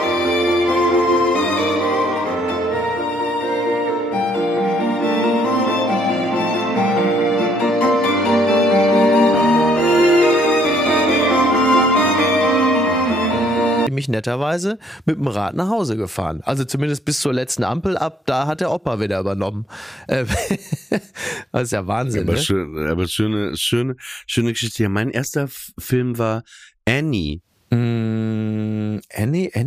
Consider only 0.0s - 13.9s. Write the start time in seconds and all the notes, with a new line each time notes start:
0.02 F2 F4 D5 D6
0.24 C4 F4 A4
0.47 C4 F4 A4
0.67 C4 F4 A4 C5 C6
0.90 C4 F4 A4 C5 C6
1.12 C4 F4 A4
1.35 G2 D#4 D#5 D#6
1.57 A#3 D#4 A#4 D5 D6
1.79 A#3 D#4 G4 A#4 C5 C6
2.04 A#3 D#4 A#4
2.13 A#4 A#5
2.24 F2 A4 C5 C6
2.48 A3 D#4 F4 A4 A5
2.70 A#2 A#4 A#5
2.97 A#3 D4 F4
3.19 A#3 D4 F4 A#4
3.42 A#3 D4 F4 C5
3.65 A#3 D4 F4 A#4
3.89 A#3 D4 F4 A4
4.12 A#2 G3 G5
4.34 F3 A#3 D4 F4 F5
4.56 G3 A#3 D4 F4 A#4 G5
4.78 A#3 D4 F4 A#5
5.00 A3 A#3 D4 F4 A5
5.22 A#3 D4 F4 A#5
5.44 A2 C4 C5 C6
5.66 A3 C4 D#4 F4 A5
5.88 G3 C4 D#4 F4 D5 G5
6.09 F3 C4 D#4 F4 F5
6.31 A3 C4 D#4 F4 C5 A5
6.54 A3 C4 D#4 F4 A5
6.74 A#2 G3 A#4 G5
6.95 F3 A#3 D4 F4 F5
7.17 A#3 D4 F4 D5
7.38 A3 A#3 D4 F4 A5
7.59 A#3 D4 F4 D5 A#5
7.81 A#3 C4 D4 F4 C6
8.03 G2 D4 D6
8.25 A#3 D4 G4 A#5
8.47 A3 A#3 D4 G4 A5
8.69 G3 A#3 D4 G4 G5
8.91 A#3 D4 G4 A#5
9.12 A#3 D4 G4 A#5
9.33 D#2 A#3 D#5 A#5
9.56 A#3 D#4 G4
9.77 A#3 D#4 F4 G4 C5 F6
9.99 A#3 D#4 G4
10.21 A#3 D#4 G4 A#4 D#6
10.43 A#3 D#4 G4
10.63 F2 D4 D5 D6
10.86 A3 C4 D#4 F4 D#6
11.07 A3 C4 D4 F4 C5 D6
11.30 A3 C4 F4 C6
11.51 A3 C4 F4 F5 C6
11.73 A3 C4 F4
11.95 G2 D#4 D#5 D#6
12.17 A#3 D4 D#4 D6
12.40 A#3 C4 D#4 C6
12.63 A#3 D#4
12.75 A#3 A#5
12.85 F2 C4 C6
13.08 A3 D#4 F4 A5
13.30 A#2 A#3 D5 A#5
13.55 A#3 D4 F4
13.78 A#3 D4 F4